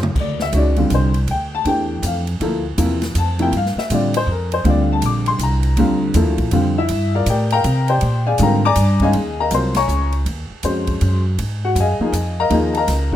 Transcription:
Already playing: F#2
0.03 mid tom
0.15 D2, kick, crash
0.20 D5
0.40 E5, snare
0.53 C#2 D#3 G#3 C#4 F#4, hi-hat pedal, ride
0.57 D5
0.76 D3 G3 C4 F4, ride
0.90 C2, hi-hat pedal, ride
0.94 C5
1.14 ride
1.27 D2 G5, ride
1.55 A5
1.65 E2 E3 A3 D4 G4 G5, ride
2.02 F2 F5, hi-hat pedal, ride
2.27 ride
2.40 D2 F3 A#3 E4 A4, ride
2.78 E2 C3 F3 A#3 E4, hi-hat pedal, ride
3.02 snare, ride
3.15 F2 A5, hi-hat pedal, ride
3.39 C3 F3 A#3 E4 G5, ride
3.52 G2, ride
3.57 F5
3.66 snare
3.76 E5, muted upright bass stroke, snare
3.90 A2 D3 G3 C4 F4 D5, hi-hat pedal, ride
4.14 C5, ride
4.27 F2
4.32 A#4
4.52 C5, ride
4.64 D2 D3 G3 C4 F4, ride
4.70 D5
4.81 F5
4.93 A5
5.02 A#1 D6, hi-hat pedal, ride
5.26 C6, ride
5.39 C2, hi-hat pedal, ride
5.43 A#5
5.63 ride
5.77 D2 D3 G3 C4 F4, ride
6.14 E2 F3 A#3 E4 A4, hi-hat pedal, ride
6.26 D2
6.38 A#1, kick, ride
6.51 F2 D3 G3 C4 F4, ride
6.78 E4 E5
6.88 G2, ride
7.15 F4 A#4 D5 F5
7.26 A2 G4 A#4 G5, hi-hat pedal, ride
7.30 D5
7.50 A#4 F5 G5 A#5, ride
7.64 C3, hi-hat pedal, ride
7.88 G4 C5 D5 G5, ride
8.01 A#2, ride
8.27 G#4 D5 F5 G#5
8.38 G#2 D3 G3 C4 F4, hi-hat pedal, ride
8.43 A#4 F5 G5 A#5
8.65 D5 G#5 A#5 D6
8.75 G2, hi-hat pedal, ride
9.00 D#3 G#3 C#4 D#4 G#4 D#5 F5 G#5, kick, ride
9.13 D#2, ride
9.40 A#4 D#5 F5 A#5
9.51 C2 F#3 C4 F4 A#4 C5 C6, hi-hat pedal, ride
9.75 C#5 G#5 A#5 C#6, snare, ride
9.88 C#2, hi-hat pedal
10.12 ride
10.26 D#2, ride
10.50 muted upright bass stroke
10.63 F2 G#3 C#4 F#4 C5, hi-hat pedal, ride
10.87 kick, ride
11.01 F#2, ride
11.39 G#2, ride
11.65 F#4 F#5
11.75 F#2, hi-hat pedal, ride
11.80 G#4 D#5 F5 G#5
12.00 F3 A#3 D#4 G#4, muted upright bass stroke
12.12 F2, hi-hat pedal, ride
12.40 A#4 D#5 F5 A#5
12.50 D#2 F3 A#3 D#4 G#4, ride
12.73 A5, ride
12.77 A#4 D#5 F5 A#5
12.87 C#2, snare, hi-hat pedal, ride
13.12 D#3 G#3, kick

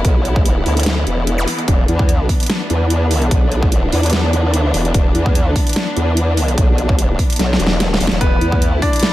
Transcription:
Already playing: E3 B3 E4
0.05 B1, kick, closed hi-hat
0.25 closed hi-hat
0.36 kick
0.46 closed hi-hat
0.66 D2, open hi-hat
0.77 closed hi-hat
0.80 closed hi-hat
0.83 snare, closed hi-hat
0.86 closed hi-hat
1.07 E1, closed hi-hat
1.27 closed hi-hat
1.38 zap
1.48 open hi-hat
1.59 closed hi-hat
1.68 E1 D4, kick, closed hi-hat
1.88 E2, closed hi-hat
1.99 kick
2.09 closed hi-hat
2.29 kick, open hi-hat
2.40 closed hi-hat
2.43 closed hi-hat
2.46 snare, closed hi-hat
2.50 closed hi-hat
2.70 E2, closed hi-hat
2.90 closed hi-hat
3.11 open hi-hat
3.22 closed hi-hat
3.31 B1, kick, closed hi-hat
3.52 closed hi-hat
3.63 kick
3.72 closed hi-hat
3.92 E2, open hi-hat
4.03 closed hi-hat
4.06 closed hi-hat
4.10 snare, closed hi-hat
4.13 closed hi-hat
4.33 closed hi-hat
4.49 D#2
4.54 closed hi-hat
4.74 E1, open hi-hat
4.85 closed hi-hat
4.94 E1, kick, closed hi-hat
5.15 E2, closed hi-hat
5.26 kick
5.35 closed hi-hat
5.56 kick, open hi-hat
5.67 closed hi-hat
5.69 closed hi-hat
5.73 snare, closed hi-hat
5.76 closed hi-hat
5.96 E2, closed hi-hat
6.17 closed hi-hat
6.37 open hi-hat
6.48 closed hi-hat
6.58 B1, kick, closed hi-hat
6.78 closed hi-hat
6.89 kick
6.99 closed hi-hat
7.19 kick, open hi-hat
7.30 closed hi-hat
7.33 closed hi-hat
7.36 B1, snare, closed hi-hat
7.39 closed hi-hat
7.53 snare
7.60 E1, closed hi-hat
7.67 snare
7.80 snare, closed hi-hat
7.94 snare
8.01 E1, open hi-hat
8.07 snare
8.12 E1, closed hi-hat
8.21 E1 A3 B3 E4 B4, kick, closed hi-hat
8.41 E2, closed hi-hat
8.52 kick
8.62 closed hi-hat
8.82 D4 D5, kick, open hi-hat
8.93 closed hi-hat
8.96 closed hi-hat
8.99 snare, closed hi-hat
9.03 closed hi-hat

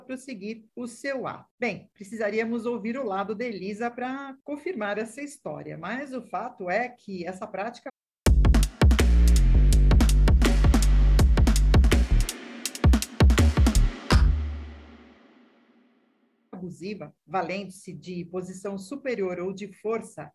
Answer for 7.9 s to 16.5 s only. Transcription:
8.26 G1, kick, closed hi-hat
8.45 kick
8.54 snare
8.63 closed hi-hat
8.81 kick
8.91 snare
9.00 A#1, snare, closed hi-hat
9.28 closed hi-hat
9.36 F1, closed hi-hat
9.54 G1
9.72 G1, closed hi-hat
9.91 kick
10.01 G1, snare
10.09 closed hi-hat
10.28 kick
10.42 snare
10.46 snare, closed hi-hat
10.64 kick
10.74 snare, closed hi-hat
10.82 closed hi-hat
11.19 kick, closed hi-hat
11.37 kick
11.47 snare
11.56 closed hi-hat
11.74 kick
11.84 snare
11.92 A#1, snare, closed hi-hat
12.11 D1
12.20 closed hi-hat
12.29 closed hi-hat
12.65 closed hi-hat
12.75 closed hi-hat
12.84 kick
12.93 snare
13.02 closed hi-hat
13.20 kick
13.30 snare
13.39 D2, snare, closed hi-hat
13.57 kick
13.66 snare, closed hi-hat
13.75 D1, closed hi-hat
14.12 G1, kick, clap, floor tom

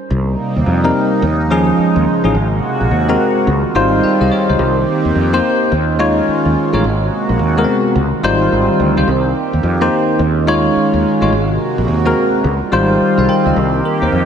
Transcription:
0.10 C2 C3 G3 A#3 D#4
0.56 D#2
0.66 F2
0.84 G3 C4 D#4 A#4
1.22 D#2 C#3 F3 G#3
1.50 F3 C#4 D#4 G#4
1.78 muted fretless electric bass stroke
1.96 D#2
2.24 A1 F3 C#4 D#4 G#4
2.35 G#1 C3 A#3 F#4
2.81 A#1
2.91 D#2
3.09 G#3 C4 F#4 A#4
3.46 C#2 D#3 G3 C4 F4
3.65 muted fretless electric bass stroke
3.75 G#1 G3 D#4 F4 C5
4.03 G#4 F5
4.21 C2 G4 D#5
4.32 F4 C#5
4.49 C#2 D#4 C5
4.59 C2 D#3 A#3 C4 G4
5.05 D#2
5.15 F2
5.33 A#3 D#4 G4 C5
5.71 D#2 D#3 G#3 C#4 F4
5.99 G#3 D#4 F4 C#5
6.28 muted fretless electric bass stroke
6.45 D#2
6.73 A1 G#3 D#4 F4 C#5
6.84 G#1 C3 A#3 F#4
7.29 A#1
7.39 D#2
7.57 G#3 B3 F#4 A#4
7.64 C4
7.96 C#2 D#3 G3 C4 F4
8.13 muted fretless electric bass stroke
8.23 G#1 G3 D#4 F4 C5
8.52 G#1
8.80 D2
8.97 C#2 G3 D#4 F4 C5
9.07 C2 A#3 G4
9.53 D#2
9.63 F2
9.81 A#3 D#4 G4 C5
10.19 D#2 D#3 G#3 C#4 F4
10.47 G#3 D#4 F4 C#5
10.76 muted fretless electric bass stroke
10.94 D#2
11.21 A1 G#3 D#4 F4 C#5
11.31 G#1 C3 A#3 F#4
11.78 A#1
11.88 D#2
12.05 G#3 C4 F#4 A#4
12.44 C#2 D#3 G3 C4 F4
12.62 muted fretless electric bass stroke
12.72 G#1 G3 D#4 F4 C5
13.00 muted fretless electric bass stroke
13.18 C2 G#4 F5
13.29 A#4 G5
13.46 C#2 G4 D#5
13.56 C2 A#3 G4
13.85 A#4
14.02 D#2 D#4 C5
14.12 F2

